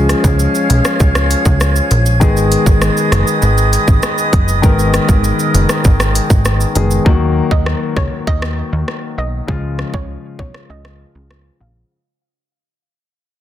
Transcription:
Already playing: analog synth bass C#2, grand piano F3 G#3 C#4 G#4, flute section C#5 F5 G#5 F6 G#6
0.09 cross-stick, closed hi-hat, shaker
0.24 analog synth bass C#2, kick, shaker
0.39 shaker
0.55 shaker
0.70 analog synth bass B1, closed hi-hat, shaker
0.85 cross-stick, shaker
1.00 analog synth bass C#2, kick, shaker
1.15 cross-stick, shaker
1.31 closed hi-hat, shaker
1.45 analog synth bass C#2, kick, shaker
1.60 cross-stick, shaker
1.76 shaker
1.91 analog synth bass A#1, closed hi-hat, shaker
2.06 shaker
2.20 analog synth bass G#1, grand piano D#3 G#3 B3 G#4, flute section B4 D#5 D#6, kick, shaker
2.37 shaker
2.52 closed hi-hat, shaker
2.66 analog synth bass G#1, kick, shaker
2.82 cross-stick, shaker
2.97 shaker
3.12 analog synth bass F#1, cross-stick, closed hi-hat, shaker
3.27 shaker
3.42 analog synth bass G#1, shaker
3.58 shaker
3.73 closed hi-hat, shaker
3.88 analog synth bass G#1, kick, shaker
4.03 cross-stick, shaker
4.18 shaker
4.33 analog synth bass F#1, kick, closed hi-hat, shaker
4.48 shaker
4.62 analog synth bass G#1, grand piano D#3 G#3 B3 A#4, kick, shaker
4.79 shaker
4.94 cross-stick, closed hi-hat, shaker
5.09 analog synth bass G#1, kick, shaker
5.24 shaker
5.39 shaker
5.54 analog synth bass F#1, closed hi-hat, shaker
5.69 cross-stick, shaker
5.84 analog synth bass G#1, kick, shaker
6.00 cross-stick, shaker
6.15 closed hi-hat, shaker
6.30 analog synth bass G#1, kick, shaker
6.45 cross-stick, shaker
6.61 shaker
6.75 analog synth bass F#1, grand piano D#3 G#3 B3 G#4, closed hi-hat, shaker
6.91 shaker
7.05 analog synth bass D#2, grand piano D#3 F#3 A#3 F#4, kick
7.51 analog synth bass D#2, synth pluck D#5, kick
7.66 cross-stick
7.96 analog synth bass C#2, synth pluck C#5, kick, cross-stick
8.27 analog synth bass D#2, synth pluck D#5, kick
8.42 cross-stick
8.73 analog synth bass D#2
8.88 cross-stick
9.18 analog synth bass B1, synth pluck D#5
9.47 analog synth bass C#2, grand piano C#3 F3 G#3 F4, kick
9.79 cross-stick
9.94 analog synth bass C#2, synth pluck C#5, kick
10.39 analog synth bass B1, synth pluck C#5, kick
10.54 cross-stick
10.70 analog synth bass C#2, synth pluck D#5
10.85 cross-stick
11.15 analog synth bass C#2
11.31 cross-stick
11.60 analog synth bass A#1, synth pluck F5

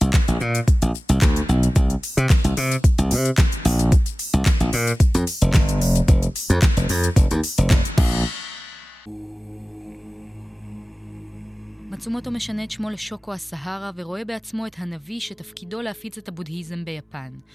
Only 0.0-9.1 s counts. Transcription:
0.01 slap bass C2, closed hi-hat, shaker
0.14 kick, snare, clap, closed hi-hat, shaker
0.28 slap bass A#1, closed hi-hat, shaker
0.40 slap bass A#2, shaker
0.55 closed hi-hat, shaker
0.68 kick, closed hi-hat, shaker
0.82 slap bass A#1, closed hi-hat, shaker
0.95 shaker
1.09 slap bass C2, closed hi-hat, shaker
1.22 slap bass D2, kick, snare, clap, closed hi-hat, shaker
1.36 closed hi-hat, shaker
1.49 slap bass B1, shaker
1.63 closed hi-hat, shaker
1.76 slap bass C2, kick, closed hi-hat, shaker
1.90 closed hi-hat, shaker
2.03 open hi-hat, shaker
2.17 slap bass C3, closed hi-hat, shaker
2.30 kick, snare, clap, closed hi-hat, shaker
2.44 slap bass C2, closed hi-hat, shaker
2.57 slap bass C3, open hi-hat, shaker
2.72 closed hi-hat, shaker
2.84 kick, closed hi-hat, shaker
2.98 slap bass C2, closed hi-hat, shaker
3.11 slap bass C3, open hi-hat, shaker
3.25 closed hi-hat, shaker
3.38 kick, snare, clap, closed hi-hat, shaker
3.52 closed hi-hat, shaker
3.65 slap bass A#1, open hi-hat, shaker
3.79 closed hi-hat, shaker
3.92 kick, closed hi-hat, shaker
4.06 closed hi-hat, shaker
4.19 open hi-hat, shaker
4.33 slap bass C2, closed hi-hat, shaker
4.46 kick, snare, clap, closed hi-hat, shaker
4.60 slap bass A#1, closed hi-hat, shaker
4.73 slap bass A#2, open hi-hat, shaker
4.87 closed hi-hat, shaker
5.00 kick, closed hi-hat, shaker
5.14 slap bass F2, closed hi-hat, shaker
5.27 open hi-hat, shaker
5.42 slap bass F1, closed hi-hat, shaker
5.54 slap bass G1, kick, snare, clap, closed hi-hat, shaker
5.69 closed hi-hat, shaker
5.81 slap bass F1, open hi-hat, shaker
5.96 closed hi-hat, shaker
6.08 slap bass F1, kick, closed hi-hat, shaker
6.23 closed hi-hat, shaker
6.36 open hi-hat, shaker
6.50 slap bass F2, closed hi-hat, shaker
6.62 kick, snare, clap, closed hi-hat, shaker
6.77 slap bass F1, closed hi-hat, shaker
6.89 slap bass F2, open hi-hat, shaker
7.04 closed hi-hat, shaker
7.16 slap bass F1, kick, closed hi-hat, shaker
7.31 slap bass D#2, closed hi-hat, shaker
7.44 open hi-hat, shaker
7.58 slap bass F1, closed hi-hat, shaker
7.70 slap bass F1, kick, snare, clap, closed hi-hat, shaker
7.85 closed hi-hat, shaker
7.98 slap bass A#1, kick, crash

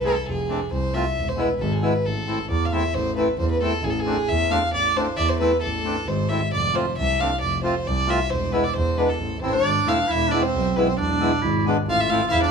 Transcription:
0.00 accordion A3, violin B4
0.05 accordion C4 G#4, violin A4
0.27 double bass F1, violin G#4
0.48 accordion A3 C4 D4
0.70 double bass C2, violin C5
0.94 accordion A3 C4 F4, violin E5
1.16 double bass E1
1.28 violin C5
1.36 accordion G#3 B3 E4, violin B4
1.57 double bass G#1, violin B4
1.61 violin A4
1.72 violin G#4
1.81 accordion G#3 B3 E4, violin B4
2.04 double bass A1, violin A4
2.26 accordion A3 C4 E4
2.48 double bass E2, violin D5
2.65 violin F5
2.72 accordion A3 C4 E4, violin E5
2.93 double bass A1, violin C5
3.16 accordion A3 C4 E4, violin B4
3.37 double bass E2, violin C5
3.51 violin B4
3.61 accordion A3 C4 E4, violin A4
3.82 double bass A1, violin G#4
3.90 violin A4
4.00 violin G#4
4.05 accordion A3 C4 D4
4.28 double bass E2, violin E5
4.50 accordion A3 C4 D4, violin F5
4.73 double bass A1, violin D5
4.95 accordion A3 C4 D4, violin C5
5.16 double bass E2, violin D5 E5
5.29 violin C5
5.40 accordion A3 C4 E4, violin B4
5.62 double bass A1, violin A4
5.84 accordion A3 C4 D4
6.06 double bass G#1, violin C5
6.29 accordion A3 C4 E4, violin E5
6.52 double bass F1, violin D5
6.73 accordion A3 C4 F4, violin C5
6.97 double bass C2, violin E5
7.19 accordion A3 C4 D4, violin F5
7.41 double bass F1, violin D5
7.63 accordion A3 C4 F4, violin C5
7.86 double bass C2, violin D5
8.06 accordion A3 C4 F4, violin E5
8.30 double bass E1, violin C5
8.52 accordion G#3 B3 E4, violin B4
8.64 violin D5
8.74 double bass E2, violin C5
8.97 accordion G#3 B3 D4, violin B4
9.09 violin A4
9.19 double bass A1
9.41 double bass A1, accordion A3 C4 E4, clarinet C4, violin C5
9.52 clarinet D4, violin D5
9.63 double bass G#1
9.86 double bass E1, accordion A3 C4 E4, violin F5
10.08 double bass E1, clarinet E4, violin E5
10.28 accordion G#3 B3, clarinet D4, violin D5
10.33 accordion E4
10.39 clarinet C4, violin C5
10.54 double bass B1
10.76 accordion G#3 B3 E4, violin B4
10.83 clarinet C4
10.89 violin C5
10.97 double bass E1, clarinet D4, violin D5
11.20 accordion G#3 B3 E4
11.42 double bass G#1, clarinet E4
11.65 accordion G#3 B3 D4
11.86 double bass A1, clarinet F4, violin F5
12.00 violin E5
12.10 accordion A3 C4 E4, violin F5
12.29 double bass E2, clarinet E4, violin E5 F5
12.42 clarinet D4, violin D5

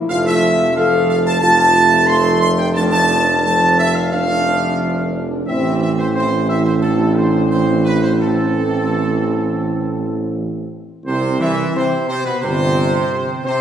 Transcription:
0.07 tuba F1, trombone section F3 A3, french horn section F4, trumpet section F5
0.26 trumpet section E5
0.73 trombone section F3 A3, french horn section A4, trumpet section F5
1.09 trumpet section F5
1.26 trumpet section A5
1.41 trombone section F3 A3, french horn section F4, trumpet section A5
1.58 trumpet section A5
2.07 trombone section F3 A3, trumpet section C6
2.40 trumpet section C6
2.58 trumpet section G5
2.74 trombone section F3 A3, french horn section D4, trumpet section A5
2.91 trumpet section A5
3.44 trombone section F3 A3, french horn section C4, trumpet section A5
3.77 trumpet section E5
3.95 trumpet section F5
4.12 trombone section F3 A3, french horn section D4, trumpet section F5
5.47 tuba A1, trombone section E3 C4, french horn section C4, trumpet section E5
5.81 trumpet section E5
5.98 trumpet section C5
6.14 trombone section E3 C4, french horn section E4, trumpet section C5
6.48 trumpet section E5
6.64 trumpet section C5
6.81 trombone section E3 C4, french horn section D4, trumpet section A4
7.16 trumpet section C5
7.50 trombone section E3 C4, trumpet section C5
7.84 trumpet section B4
8.03 trumpet section C5
8.20 trombone section E3 C4, french horn section C4, trumpet section A4
11.05 tuba C2, trombone section C3, french horn section C4, trumpet section C5
11.40 trombone section E3, french horn section E4, trumpet section E5
11.74 trombone section C3, french horn section C4, trumpet section C5
12.07 trombone section C3, french horn section C4, trumpet section C5
12.24 trombone section B2, french horn section B3, trumpet section B4
12.41 tuba G1, trombone section C3, french horn section C4, trumpet section C5
13.45 trombone section C3, french horn section C4, trumpet section C5

